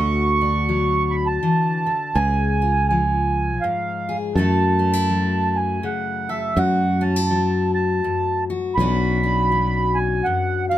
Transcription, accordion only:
0.00 1.16 C#6 loud
1.10 1.27 B5 medium
1.27 2.18 A5 medium
2.15 2.87 G#5 medium
2.88 3.65 G#5 medium
3.61 4.17 F5 medium
4.36 5.57 A5 loud
5.56 5.85 G#5 medium
5.85 6.30 F#5 medium
6.29 6.58 E5 medium
6.58 7.03 F#5 medium
7.01 7.71 A5 medium
7.74 8.44 A5 medium
8.75 9.98 B5 loud
9.95 10.26 G#5 medium
10.24 10.65 F#5 medium
10.70 10.77 F5 medium

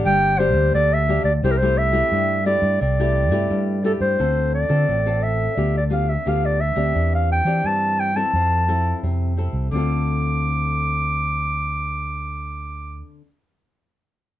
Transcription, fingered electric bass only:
0.04 0.54 G1 medium
0.54 0.70 D2 medium
0.74 1.18 D2 loud
1.24 1.39 D2 medium
1.43 2.02 C2 medium
2.12 2.56 G2 medium
2.62 2.77 G2 medium
2.81 3.31 C2 medium
3.31 3.46 G2 medium
3.50 3.94 G2 loud
4.01 4.16 G2 medium
4.20 4.64 D2 medium
4.70 4.85 D3 medium
4.89 5.47 A1 medium
5.57 6.16 D2 medium
6.27 6.71 D2 medium
6.77 6.92 D2 medium
6.95 7.40 E2 medium
7.45 7.61 E3 medium
7.64 8.23 G2 medium
8.33 8.92 F2 medium
9.03 9.47 F2 medium
9.53 9.68 C2 medium
9.72 13.01 D2 medium

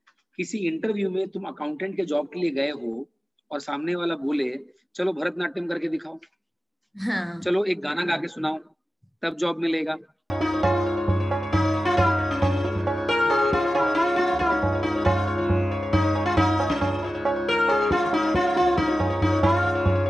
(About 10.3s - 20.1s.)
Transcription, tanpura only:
10.30 12.16 C#2 medium
10.30 10.53 G#2 medium
10.30 11.07 C#3 medium
10.53 12.69 G#2 medium
11.07 11.61 C#3 medium
11.61 13.25 C#3 medium
12.17 14.32 C#2 medium
12.70 14.85 G#2 medium
13.25 13.79 C#3 medium
13.79 15.38 C#3 medium
14.32 16.45 C#2 medium
14.85 16.98 G#2 medium
15.38 15.91 C#3 medium
15.91 17.53 C#3 medium
16.45 18.59 C#2 medium
16.98 19.11 G#2 medium
17.53 18.05 C#3 medium
18.05 19.64 C#3 medium
18.60 20.09 C#2 medium
19.12 20.09 G#2 medium
19.64 20.09 C#3 medium

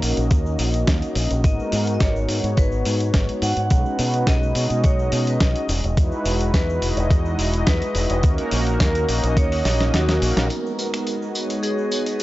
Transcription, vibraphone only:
1.44 1.93 D#5 medium
1.94 2.01 D#5 medium
2.01 2.59 C#5 medium
2.57 3.45 B4 medium
3.43 4.30 F#5 loud
4.27 4.86 D#5 medium
4.85 5.29 C#5 medium
5.28 5.41 B4 medium
5.41 5.81 D#5 medium
6.54 7.07 B4 loud
7.67 8.19 B4 loud
8.81 9.39 A#4 medium
9.37 9.96 C#5 loud
9.94 10.34 F#4 medium
11.63 12.22 G#4 loud

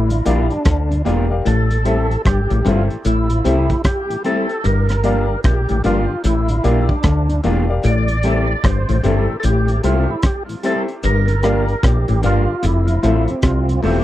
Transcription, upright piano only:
0.11 0.17 D5 soft
0.11 0.17 F5 soft
0.25 0.52 G4 medium
0.25 0.52 A#4 medium
0.25 0.52 D5 medium
0.25 0.52 F5 medium
1.05 1.29 G4 medium
1.05 1.29 A#4 medium
1.05 1.30 D5 medium
1.05 1.30 F5 medium
1.30 1.47 G4 medium
1.30 1.48 A#4 medium
1.30 1.48 D5 medium
1.30 1.48 F5 medium
1.85 2.11 G4 medium
1.85 2.12 A4 medium
1.85 2.12 C5 medium
1.85 2.12 E5 loud
2.65 2.91 G4 medium
2.65 2.92 A4 medium
2.65 2.92 C5 medium
2.65 2.92 E5 medium
3.30 3.36 C5 soft
3.30 3.36 E5 soft
3.44 3.71 G4 medium
3.44 3.71 A4 medium
3.44 3.72 C5 medium
3.44 3.72 E5 loud
4.24 4.51 G4 medium
4.24 4.51 A4 medium
4.24 4.51 C5 medium
4.24 4.52 E5 medium
5.04 5.31 G4 medium
5.04 5.31 A#4 medium
5.04 5.31 D5 medium
5.04 5.31 F5 loud
5.84 6.11 G4 medium
5.84 6.11 A#4 medium
5.84 6.11 D5 medium
5.84 6.11 F5 loud
6.49 6.55 D5 soft
6.49 6.55 F5 soft
6.63 6.90 G4 medium
6.63 6.90 A#4 medium
6.63 6.91 D5 medium
6.63 6.91 F5 loud
7.43 7.67 G4 medium
7.43 7.68 A#4 medium
7.43 7.68 D5 medium
7.43 7.68 F5 loud
7.69 7.86 G4 medium
7.69 7.86 A#4 medium
7.69 7.87 D5 medium
7.69 7.87 F5 medium
8.24 8.50 G4 medium
8.24 8.51 A4 medium
8.24 8.51 C5 medium
8.24 8.51 E5 medium
9.04 9.30 G4 medium
9.04 9.30 A4 medium
9.04 9.31 C5 medium
9.04 9.31 E5 medium
9.69 9.75 C5 soft
9.69 9.75 E5 soft
9.83 10.10 G4 medium
9.83 10.10 A4 medium
9.83 10.10 C5 medium
9.83 10.11 E5 loud
10.63 10.90 G4 medium
10.63 10.90 A4 medium
10.63 10.90 C5 medium
10.63 10.91 E5 medium
11.43 11.70 G4 medium
11.43 11.70 A#4 medium
11.43 11.70 D5 medium
11.43 11.70 F5 loud
12.23 12.50 G4 medium
12.23 12.50 A#4 medium
12.23 12.50 D5 medium
12.23 12.50 F5 medium
12.88 12.94 C5 soft
12.88 12.94 E5 soft
13.03 13.29 F4 medium
13.03 13.30 A4 medium
13.03 13.30 C5 medium
13.03 13.30 E5 medium
13.83 14.04 F4 medium
13.83 14.04 A4 medium
13.83 14.04 C5 medium
13.83 14.04 E5 medium

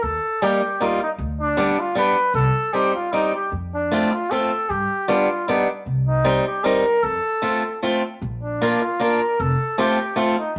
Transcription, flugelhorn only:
0.03 0.45 A4 medium
0.43 0.84 G4 medium
0.82 1.02 F4 medium
1.03 1.11 D#4 medium
1.41 1.81 D4 medium
1.79 1.97 F4 medium
1.97 2.33 B4 loud
2.35 2.75 A4 loud
2.73 2.94 G4 medium
2.95 3.14 F4 medium
3.13 3.34 D#4 medium
3.34 3.51 G4 medium
3.74 4.14 D4 medium
4.12 4.32 F4 medium
4.31 4.71 A4 medium
4.70 5.10 G4 medium
5.09 5.50 F4 medium
5.48 5.69 D#4 medium
6.08 6.44 D#4 medium
6.47 6.66 G4 medium
6.64 7.05 A#4 medium
7.03 7.82 A4 loud
8.43 8.83 D4 medium
8.82 9.03 F4 medium
9.02 9.42 A#4 medium
9.40 9.81 A4 medium
9.79 10.19 G4 medium
10.18 10.38 F4 medium
10.38 10.55 D#4 medium

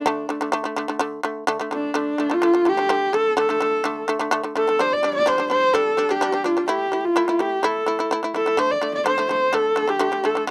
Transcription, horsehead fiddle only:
0.00 0.55 D4 medium
1.74 1.95 D4 medium
1.98 2.35 D4 medium
2.34 2.70 F4 loud
2.68 3.15 G4 medium
3.14 3.38 A4 medium
3.39 4.05 A4 medium
4.57 4.82 A4 medium
4.81 4.94 C5 loud
4.93 5.14 D5 medium
5.15 5.29 D5 loud
5.28 5.50 C5 medium
5.51 5.75 C5 loud
5.73 6.12 A4 medium
6.10 6.47 G4 medium
6.46 6.68 F4 medium
6.69 7.06 G4 medium
7.05 7.41 F4 medium
7.40 7.66 G4 medium
7.64 8.11 A4 medium
8.35 8.60 A4 medium
8.58 8.72 C5 medium
8.71 8.94 D5 medium
8.94 9.05 D5 medium
9.07 9.28 C5 medium
9.31 9.55 C5 medium
9.54 9.91 A4 medium
9.90 10.27 G4 loud
10.25 10.48 A4 medium

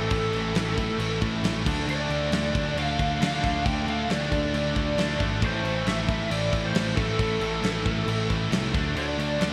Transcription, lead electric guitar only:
0.00 1.19 A4 medium
1.91 2.74 D5 medium
2.79 3.19 F5 medium
3.22 3.63 F5 medium
3.65 3.88 G5 loud
3.89 4.10 F5 loud
4.11 4.54 D5 medium
4.56 5.17 D5 medium
5.45 5.85 C5 loud
5.89 6.31 E5 loud
6.31 6.65 D5 loud
6.65 6.96 C5 loud
6.96 8.25 A4 medium
8.98 9.53 D5 loud

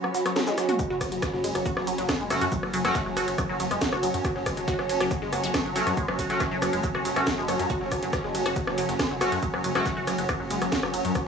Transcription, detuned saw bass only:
0.90 0.97 F#1 medium
1.01 1.08 F#1 loud
1.12 1.19 F#1 loud
1.34 1.40 F#1 medium
1.44 1.51 F#1 loud
1.55 1.62 F#1 medium
1.77 1.83 F#1 medium
1.87 1.94 F#1 loud
1.98 2.05 F#1 medium
2.20 2.27 F#1 medium
2.30 2.37 F#1 loud
2.41 2.48 F#2 loud
2.63 2.70 F#1 medium
2.74 2.81 F#1 loud
2.85 2.91 F#1 medium
3.06 3.13 F#1 medium
3.17 3.24 F#1 loud
3.28 3.34 F#1 medium
3.49 3.56 F#1 medium
3.60 3.67 F#1 loud
3.71 3.78 F#1 medium
3.93 3.99 F#1 medium
4.03 4.10 F#1 loud
4.14 4.21 F#2 loud
4.36 4.42 F#1 medium
4.46 4.53 F#1 loud
4.57 4.64 F#1 medium
4.79 4.85 F#1 medium
4.89 4.96 F#1 loud
5.00 5.07 F#1 loud
5.22 5.29 F#1 medium
5.33 5.40 F#1 loud
5.44 5.50 F#1 medium
5.65 5.72 F#1 medium
5.76 5.83 F#1 loud
5.87 5.93 F#2 medium
6.08 6.15 F#1 medium
6.19 6.26 F#1 loud
6.30 6.37 F#1 medium
6.51 6.58 F#1 medium
6.62 6.69 F#1 loud
6.73 6.80 F#1 medium
6.95 7.01 F#1 medium
7.05 7.12 F#1 loud
7.16 7.23 F#1 medium
7.38 7.44 F#1 medium
7.48 7.55 F#1 loud
7.59 7.66 F#2 loud
7.81 7.88 F#1 medium
7.91 7.99 F#1 loud
8.03 8.09 F#1 medium
8.24 8.31 F#1 medium
8.35 8.42 F#1 loud
8.46 8.52 F#1 medium
8.67 8.74 F#1 medium
8.78 8.85 F#1 loud
8.89 8.96 F#1 medium
9.11 9.17 F#1 medium
9.21 9.28 F#1 loud
9.32 9.39 F#2 loud
9.54 9.60 F#1 medium
9.64 9.71 F#1 loud
9.75 9.82 F#1 loud
9.97 10.03 F#1 medium
10.07 10.14 F#1 loud
10.18 10.25 F#1 medium
10.40 10.47 F#1 medium
10.51 10.58 F#1 loud
10.62 10.68 F#1 medium
10.83 10.90 F#1 medium
10.94 11.01 F#1 loud
11.05 11.11 F#2 loud

